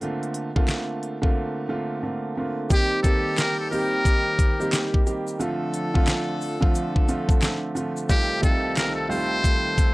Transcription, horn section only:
2.70 D#3 C4 G4
5.39 F3 D4 A4
8.08 D#3 C4 A4

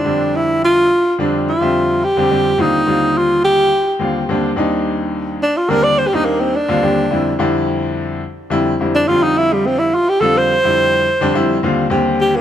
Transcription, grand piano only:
0.04 F2 D3 G3 C4 D4
1.18 F2 D3 G3 C4 D4
1.61 F2 D3 G3 C4 E5
2.17 F2 D3 G3 C4 G4
2.30 F2 D3 G3 C4 G4
2.58 D#2 D3 G3 C4 F4
2.86 D#2 D3 G3 C4 F4
3.99 D#2 D3 G3 C4 F4
4.29 D#2 D3 G3 C4 D4
4.56 D#2 G3 C4 D4 D#4
5.69 D#2 D3 G3 C4 D4
6.13 D#2 G3 C4 D4 D#4
6.69 D#2 D3 G3 C4 F4
6.83 D#2 D3 G3 C4 G4
7.10 F2 D3 G3 C4 E4
7.39 F2 D3 G3 C4 E4
8.50 F2 D3 G3 C4 E4
8.80 F2 D3 G3 C4 E4
9.08 F2 D3 G3 C4 F4
10.20 F2 D3 G3 C4 F4
10.64 F2 D3 G3 C4 E4
11.21 F2 D3 G3 C4 D4
11.34 F2 D3 G3 C4 E4
11.63 D#2 D3 G3 C4 F4
11.90 D#2 D3 G3 C4 G4

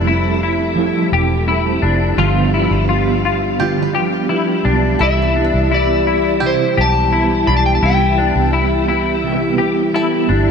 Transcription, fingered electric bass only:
Already playing: F1
1.12 E1
1.83 F1
2.17 G1
2.71 G1
4.65 B1
5.00 C2
5.54 C2
6.78 B1
7.48 B1
7.83 C2
8.36 C2
10.29 G1

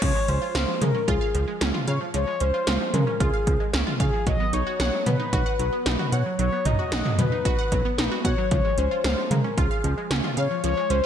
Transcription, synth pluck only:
0.02 F3
0.15 G#3
0.28 C#4
0.42 F4
0.55 F5
0.68 F3
0.81 G#3
0.95 C#4
1.08 F4
1.21 F5
1.34 F3
1.48 G#3
1.61 C#4
1.74 F4
1.88 F5
2.01 F3
2.14 F3
2.27 G#3
2.41 C#4
2.54 F4
2.67 F5
2.80 F3
2.94 G#3
3.07 C#4
3.20 F4
3.33 F5
3.47 F3
3.60 G#3
3.74 C#4
3.87 F4
4.00 F5
4.13 F3
4.27 F#3
4.40 B3
4.53 D#4
4.67 F#4
4.80 F#5
4.93 F#3
5.06 B3
5.20 D#4
5.33 F#4
5.46 F#5
5.59 F#3
5.73 B3
5.86 D#4
5.99 F#4
6.12 F#5
6.26 F#3
6.39 F#3
6.52 B3
6.66 D#4
6.79 F#4
6.92 F#5
7.05 F#3
7.19 B3
7.32 D#4
7.45 F#4
7.59 F#5
7.72 F#3
7.85 B3
7.98 D#4
8.11 F#4
8.25 F#5
8.38 F#3
8.51 F3
8.65 G#3
8.78 C#4
8.91 F4
9.04 F5
9.18 F3
9.31 G#3
9.44 C#4
9.57 F4
9.71 F5
9.84 F3
9.98 G#3
10.11 C#4
10.24 F4
10.37 F5
10.51 F3
10.64 F3
10.77 G#3
10.90 C#4

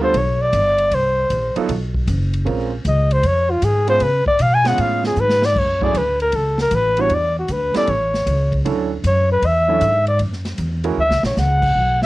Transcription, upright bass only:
Already playing: D2
0.14 B1
0.53 G1
0.91 C2
1.30 A#1
1.56 muted upright bass stroke
1.69 B1
2.07 F#1
2.46 A#1
2.85 C#2
3.23 F2
3.62 G#2
4.00 C#3
4.26 muted upright bass stroke
4.39 B2
4.78 A2
5.17 G#2
5.56 F#2
5.94 D2
6.33 C#2
6.71 A1
7.10 E2
7.49 D2
7.75 muted upright bass stroke
7.88 A1
8.26 C#2
8.65 D2
9.04 F#2
9.42 E2
9.81 G#2
10.19 F#2
10.58 E2
10.97 D2
11.10 C#2
11.23 A#1
11.37 C#2
11.75 B1

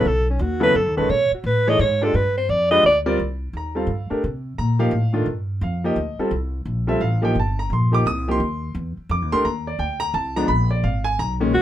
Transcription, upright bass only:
0.05 B1
0.39 D#2
0.75 F#2
0.86 D#2
0.98 B1
1.09 B2
1.31 muted upright bass stroke
1.44 A2
1.79 G#2
2.14 G2
2.49 F2
2.83 D2
3.19 C2
3.53 D#2
3.87 G2
4.11 muted upright bass stroke
4.24 C3
4.59 A#2
4.91 A2
5.26 G2
5.61 F2
5.96 D2
6.19 muted upright bass stroke
6.31 C2
6.65 A#1
7.00 A1
7.35 G1
7.70 A#1
8.06 C2
8.40 D#2
8.75 E2
8.97 muted upright bass stroke
9.09 F2
9.22 D#2
9.33 C2
9.45 D#2
9.79 D2
10.14 C2
10.48 A#1
10.84 G#1
11.19 B1
11.53 D#2

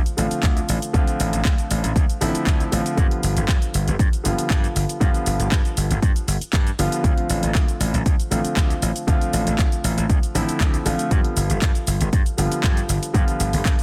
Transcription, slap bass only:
0.18 A1
0.43 D2
0.69 A1
0.94 D2
1.20 A1
1.33 A1
1.45 D2
1.71 A1
1.84 A1
1.96 D2
2.21 A1
2.47 D2
2.73 A1
2.98 G2
3.23 G1
3.37 G1
3.74 G1
3.88 G1
3.99 G2
4.25 G1
4.50 G2
4.76 G1
5.01 G2
5.26 G1
5.39 G1
5.52 G2
5.77 G1
5.90 G1
6.02 G2
6.28 G1
6.41 muted slap bass stroke
6.53 G2
6.79 G1
7.04 D2
7.30 A1
7.43 A1
7.55 D2
7.80 A1
7.94 A1
8.31 A1
8.57 D2
8.82 A1
9.08 D2
9.33 A1
9.46 A1
9.59 D2
9.84 A1
9.97 A1
10.10 D2
10.35 A1
10.48 muted slap bass stroke
10.60 D2
10.86 A1
11.11 G2
11.36 G1
11.50 G1
11.62 G2
11.87 G1
12.01 G1
12.13 G2
12.38 G1
12.64 G2
12.89 G1
13.14 G2
13.40 G1
13.53 G1
13.65 G2

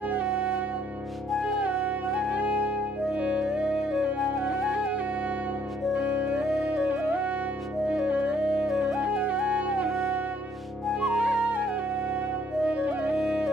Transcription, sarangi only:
Already playing: G#4
0.20 F#4
1.42 G#4
1.65 F#4
2.13 F#4
2.25 G#4
3.08 D#4
3.56 D#4
4.04 C#4
4.51 F#4
4.75 G#4
4.99 F#4
5.95 C#4
6.42 D#4
6.91 C#4
7.15 F#4
7.87 D#4
8.10 C#4
8.34 D#4
8.82 C#4
9.04 G#4
9.30 F#4
9.77 F#4
9.83 D#4
9.91 F#4
10.96 G#4
11.20 A#4
11.26 C#5
11.33 A#4
11.67 G#4
11.78 F#4
12.62 D#4
12.87 C#4
13.10 D#4

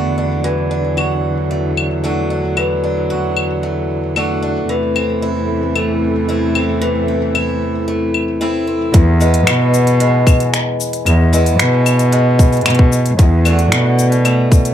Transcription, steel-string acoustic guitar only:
Already playing: E2 A3 D4 F#4
0.18 D4
0.44 E3
0.71 D4
0.97 F#4
1.51 A3
2.04 A3 D4 F#4
2.30 D4
2.57 E3
2.84 D4
3.10 F#4
3.63 A3
4.16 A3 D4 F#4
4.42 D4
4.69 E3
4.96 C4
5.22 E4
5.75 A3
6.29 A3 C4 E4
6.55 C4
6.82 E3
7.08 C4
7.35 E4
7.88 A3
8.41 A3 C4 E4
8.67 C4
8.94 E2
9.20 G#3 B3 E4
10.00 G#3
11.06 E2
11.33 G#3 B3 E4
12.12 G#3
13.19 E2
13.45 A3 D4 F#4
14.25 A3

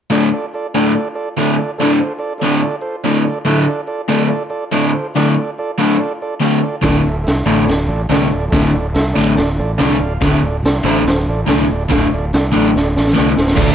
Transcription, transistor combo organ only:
0.10 F4 A4 D5
0.32 F4 A4 D5
0.54 F4 A4 D5
0.74 F4 A4 D5
0.94 F4 A4 D5
1.14 F4 A4 D5
1.38 F4 A4 D5
1.57 F4 A4 D5
1.78 F4 A4 D5
1.98 F4 A4 C5
2.19 F4 A4 D5
2.38 F4 A4 D5
2.61 F4 A4 D5
2.81 F4 A4 C5
3.05 F4 A4 D5
3.24 F4 A4 D5
3.45 F4 A4 E5
3.67 F4 A4 D5
3.87 F4 A4 D5
4.09 F4 A4 D5
4.28 F4 A4 D5
4.50 F4 A4 D5
4.71 F4 A4 D5
4.92 F4 A4 C5
5.14 F4 A4 D5
5.36 F4 A4 D5
5.58 F4 A4 D5
5.79 F4 A4 F5
5.99 F4 A4 D5
6.22 F4 A4 D5
6.43 F4 A4 F5
6.61 F4 A4 D5
6.83 F4 A4 D5
7.02 F4 A4 E5
7.23 F4 A4 E5
7.45 F4 A4 D5
7.65 F4 A4 D5
7.88 F4 A4 D5
8.10 F4 A4 D5
8.31 F4 A4 D5
8.50 F4 A4 E5
8.73 F4 A4 D5
8.93 F4 A4 E5
9.13 F4 A4 D5
9.35 F4 A4 D5
9.59 F4 A4 D5
9.78 F4 A4 D5 F5
10.00 F4 A4 D5
10.23 F4 A4 E5
10.45 F4 A4 D5
10.65 F4 A4 D5
10.83 F4 A4 C5
11.07 F4 A4 C5
11.28 F4 A4 D5
11.48 F4 A4 D5
11.70 F4 A4 D5
11.91 F4 A4 F5
12.13 F4 A4 D5
12.34 F4 A4 D5
12.55 F4 A4 D5
12.76 F4 A4 D5
12.96 F4 A4 D5
13.17 F4 A4 D5
13.37 F4 A4 C5
13.56 F4 A4 D5

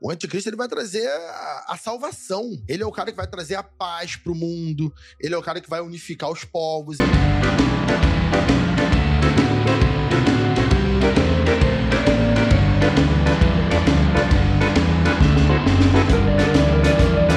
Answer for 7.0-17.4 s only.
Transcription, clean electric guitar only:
9.37 F#4
9.66 A4
10.11 F4
10.26 F#4
10.57 F#4
10.68 G4
11.03 A#4
11.17 C5
11.48 A#4
11.62 C5
11.92 D5
12.53 C#5
12.83 B4
16.13 A#4
16.28 D5
16.43 A#4
16.59 D5
16.73 A#4
16.87 D5
17.01 A#4
17.17 D5
17.32 B4

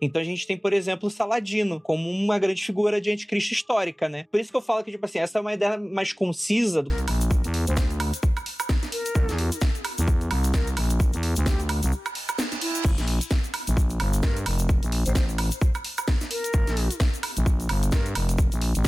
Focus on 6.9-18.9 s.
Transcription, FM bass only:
Already playing: C2
7.08 A#1
7.44 E2
7.67 D2
9.15 C2
9.29 E2
9.98 E2
10.31 C2
10.77 A#1
11.13 E2
11.37 D2
11.83 C2
12.85 G1
12.98 A#1
13.67 A#1
14.00 G1
14.23 G2
14.46 F1
14.83 A#1
15.06 A1
16.54 G1
16.67 A#1
17.37 A#1
17.69 G1
17.92 G2
18.15 F1
18.52 A#1
18.75 A1

